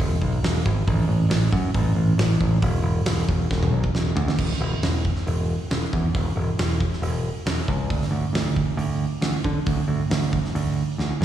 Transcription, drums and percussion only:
0.00 open hi-hat medium
0.22 kick medium
0.44 snare loud
0.44 open hi-hat medium
0.66 kick medium
0.88 kick loud
0.88 open hi-hat medium
1.31 snare loud
1.31 open hi-hat medium
1.53 kick medium
1.74 kick loud
1.74 open hi-hat medium
2.19 snare loud
2.19 open hi-hat medium
2.41 kick medium
2.62 kick loud
2.62 open hi-hat medium
3.06 snare loud
3.06 open hi-hat medium
3.29 kick medium
3.51 kick loud
3.51 snare medium
3.63 high tom medium
3.84 kick medium
3.95 snare medium
4.17 floor tom loud
4.28 snare loud
4.38 kick loud
4.38 crash loud
4.50 snare soft
4.83 snare loud
4.83 open hi-hat medium
5.05 kick medium
5.16 snare soft
5.27 open hi-hat medium
5.71 snare loud
5.71 open hi-hat medium
5.93 kick medium
6.15 kick loud
6.15 open hi-hat medium
6.59 snare loud
6.59 open hi-hat medium
6.80 kick medium
6.93 snare soft
7.03 open hi-hat medium
7.46 snare loud
7.46 open hi-hat medium
7.68 kick medium
7.90 kick loud
7.90 open hi-hat medium
8.02 snare soft
8.35 snare loud
8.35 open hi-hat medium
8.56 kick loud
8.79 open hi-hat medium
9.22 snare loud
9.22 open hi-hat medium
9.44 kick loud
9.66 kick loud
9.66 open hi-hat medium
10.11 snare loud
10.11 open hi-hat medium
10.33 kick medium
10.45 snare soft
10.55 open hi-hat medium
10.99 snare medium

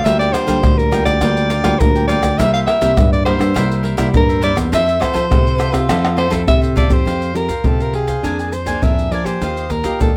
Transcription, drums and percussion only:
0.06 pandeiro medium
0.06 shaker medium
0.06 surdo medium
0.21 pandeiro soft
0.21 shaker soft
0.34 pandeiro medium
0.34 tamborim medium
0.34 shaker medium
0.48 pandeiro medium
0.48 shaker medium
0.48 surdo soft
0.63 pandeiro medium
0.63 tamborim medium
0.63 shaker medium
0.63 surdo loud
0.79 pandeiro soft
0.79 shaker soft
0.92 pandeiro medium
0.92 tamborim medium
0.92 shaker medium
1.06 pandeiro medium
1.06 tamborim medium
1.06 shaker medium
1.06 surdo soft
1.21 pandeiro medium
1.21 tamborim medium
1.21 shaker medium
1.21 surdo medium
1.37 pandeiro soft
1.37 shaker soft
1.50 pandeiro medium
1.50 shaker medium
1.64 pandeiro medium
1.64 tamborim medium
1.64 shaker medium
1.64 surdo soft
1.80 pandeiro medium
1.80 shaker medium
1.80 surdo medium
1.96 pandeiro soft
1.96 shaker soft
2.09 pandeiro medium
2.09 shaker medium
2.23 pandeiro medium
2.23 tamborim medium
2.23 shaker medium
2.23 surdo soft
2.40 pandeiro medium
2.40 shaker medium
2.40 surdo medium
2.54 pandeiro soft
2.54 shaker soft
2.68 pandeiro medium
2.68 tamborim medium
2.82 pandeiro medium
2.82 shaker medium
2.82 surdo soft
2.97 pandeiro medium
2.97 tamborim medium
2.97 shaker medium
2.97 surdo loud
3.13 pandeiro soft
3.13 shaker soft
3.26 pandeiro medium
3.26 tamborim medium
3.41 pandeiro medium
3.41 tamborim medium
3.41 shaker medium
3.41 surdo soft
3.56 pandeiro medium
3.56 tamborim medium
3.56 shaker medium
3.56 surdo medium
3.71 pandeiro soft
3.71 shaker soft
3.85 pandeiro soft
3.98 pandeiro medium
3.98 tamborim medium
3.98 shaker medium
3.98 surdo soft
4.14 pandeiro medium
4.14 shaker medium
4.14 surdo loud
4.30 pandeiro soft
4.30 shaker soft
4.42 pandeiro medium
4.42 shaker medium
4.57 pandeiro medium
4.57 tamborim medium
4.57 shaker medium
4.57 surdo soft
4.73 pandeiro medium
4.73 shaker medium
4.73 surdo medium
4.89 pandeiro soft
4.89 shaker soft
5.02 pandeiro medium
5.02 tamborim medium
5.02 shaker medium
5.02 surdo soft
5.16 pandeiro medium
5.16 shaker medium
5.16 surdo soft
5.32 pandeiro medium
5.32 tamborim medium
5.32 shaker medium
5.32 surdo loud
5.47 pandeiro soft
5.47 shaker soft
5.60 pandeiro medium
5.60 tamborim medium
5.60 shaker medium
5.74 pandeiro medium
5.74 tamborim medium
5.74 shaker medium
5.74 surdo soft
5.89 pandeiro medium
5.89 tamborim medium
5.89 shaker medium
5.89 surdo medium
6.05 pandeiro soft
6.05 tamborim medium
6.05 shaker soft
6.18 pandeiro medium
6.18 tamborim medium
6.32 pandeiro medium
6.32 shaker medium
6.32 surdo soft
6.48 pandeiro medium
6.48 shaker medium
6.48 surdo medium
6.63 pandeiro soft
6.63 shaker soft
6.77 pandeiro medium
6.77 shaker medium
6.77 surdo loud
6.90 pandeiro medium
6.90 shaker medium
6.90 surdo medium
7.07 pandeiro medium
7.07 shaker medium
7.07 surdo medium
7.22 pandeiro soft
7.22 shaker soft
7.35 pandeiro medium
7.35 shaker medium
7.49 pandeiro soft
7.49 shaker medium
7.49 surdo soft
7.64 pandeiro medium
7.64 shaker medium
7.64 surdo loud
7.80 pandeiro soft
7.80 shaker soft
7.94 pandeiro soft
8.08 pandeiro medium
8.08 shaker medium
8.08 surdo soft
8.24 pandeiro medium
8.24 shaker medium
8.24 surdo soft
8.39 pandeiro soft
8.39 shaker soft
8.53 pandeiro soft
8.53 shaker medium
8.67 pandeiro medium
8.67 shaker medium
8.67 surdo soft
8.83 pandeiro medium
8.83 shaker medium
8.83 surdo medium
8.98 pandeiro soft
8.98 shaker soft
9.12 pandeiro soft
9.26 pandeiro medium
9.26 shaker medium
9.26 surdo soft
9.42 pandeiro medium
9.42 shaker medium
9.42 surdo soft
9.57 pandeiro soft
9.57 shaker soft
9.70 pandeiro medium
9.70 shaker medium
9.70 surdo soft
9.84 pandeiro medium
9.84 shaker medium
9.84 surdo soft
10.01 pandeiro medium
10.01 shaker medium
10.01 surdo medium

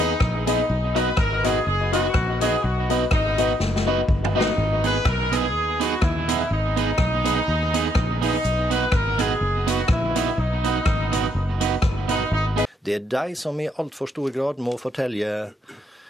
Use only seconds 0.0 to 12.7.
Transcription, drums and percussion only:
0.20 kick loud
0.20 cross-stick loud
0.47 closed hi-hat loud
0.96 closed hi-hat medium
1.17 kick loud
1.17 cross-stick loud
1.44 closed hi-hat loud
1.93 closed hi-hat medium
2.14 kick loud
2.14 cross-stick loud
2.41 closed hi-hat loud
2.90 closed hi-hat medium
3.11 kick loud
3.11 cross-stick loud
3.38 closed hi-hat loud
3.60 snare medium
3.76 snare soft
4.08 kick loud
4.25 floor tom medium
4.41 snare loud
4.84 closed hi-hat medium
5.05 kick loud
5.05 cross-stick loud
5.32 closed hi-hat medium
5.81 closed hi-hat medium
6.02 kick loud
6.02 cross-stick loud
6.29 closed hi-hat loud
6.77 closed hi-hat medium
6.98 kick loud
6.98 cross-stick loud
7.25 closed hi-hat loud
7.74 closed hi-hat medium
7.95 kick loud
7.95 cross-stick loud
8.22 open hi-hat medium
8.44 hi-hat pedal medium
8.71 closed hi-hat medium
8.92 kick loud
8.92 cross-stick loud
9.19 closed hi-hat medium
9.68 closed hi-hat loud
9.88 kick loud
9.88 cross-stick loud
10.16 closed hi-hat loud
10.64 closed hi-hat medium
10.86 kick loud
10.86 cross-stick loud
11.13 closed hi-hat medium
11.61 closed hi-hat medium
11.82 kick loud
11.82 cross-stick loud
12.09 closed hi-hat loud
12.58 closed hi-hat medium

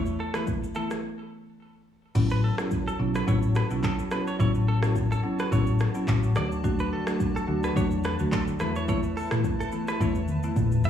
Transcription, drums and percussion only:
0.06 shaker soft
0.34 cross-stick loud
0.34 shaker medium
0.47 kick medium
0.47 shaker medium
0.64 shaker medium
0.75 shaker medium
0.90 cross-stick medium
0.90 shaker medium
2.15 kick loud
2.15 crash medium
2.15 shaker medium
2.30 shaker soft
2.58 cross-stick loud
2.58 shaker medium
2.71 kick medium
2.71 shaker medium
2.88 shaker soft
3.15 cross-stick medium
3.15 shaker medium
3.28 kick loud
3.28 shaker medium
3.42 shaker medium
3.55 cross-stick loud
3.55 shaker medium
3.70 shaker medium
3.83 kick medium
3.83 clap loud
3.83 shaker medium
3.99 shaker medium
4.11 cross-stick loud
4.11 shaker medium
4.27 shaker medium
4.40 kick loud
4.40 shaker medium
4.55 shaker soft
4.83 cross-stick loud
4.83 shaker medium
4.96 kick loud
4.96 shaker medium
5.12 shaker medium
5.39 cross-stick medium
5.39 shaker medium
5.52 kick loud
5.52 shaker medium
5.67 shaker medium
5.79 cross-stick loud
5.79 shaker medium
5.95 shaker medium
6.08 kick medium
6.08 clap medium
6.08 shaker medium
6.23 shaker medium
6.35 cross-stick loud
6.35 shaker medium
6.52 shaker medium
6.64 kick loud
6.64 shaker medium
6.79 shaker soft
7.07 cross-stick loud
7.07 shaker medium
7.20 kick loud
7.20 shaker medium
7.37 shaker medium
7.63 cross-stick medium
7.63 shaker medium
7.76 kick loud
7.76 shaker medium
7.91 shaker medium
8.04 cross-stick loud
8.04 shaker medium
8.19 shaker medium
8.32 kick medium
8.32 clap loud
8.32 shaker medium
8.47 shaker medium
8.59 cross-stick loud
8.59 shaker medium
8.76 shaker medium
8.88 kick loud
8.88 shaker medium
9.03 shaker medium
9.17 open hi-hat medium
9.31 cross-stick loud
9.31 mid tom loud
9.31 shaker medium
9.44 kick loud
9.44 shaker medium
9.61 shaker medium
9.72 shaker medium
9.88 cross-stick medium
9.88 shaker medium
10.01 kick loud
10.01 high tom medium
10.01 shaker medium
10.15 shaker medium
10.28 mid tom medium
10.28 shaker medium
10.43 shaker medium
10.56 kick medium
10.56 mid tom medium
10.56 shaker medium
10.72 mid tom medium
10.72 shaker medium
10.84 floor tom loud
10.84 shaker medium

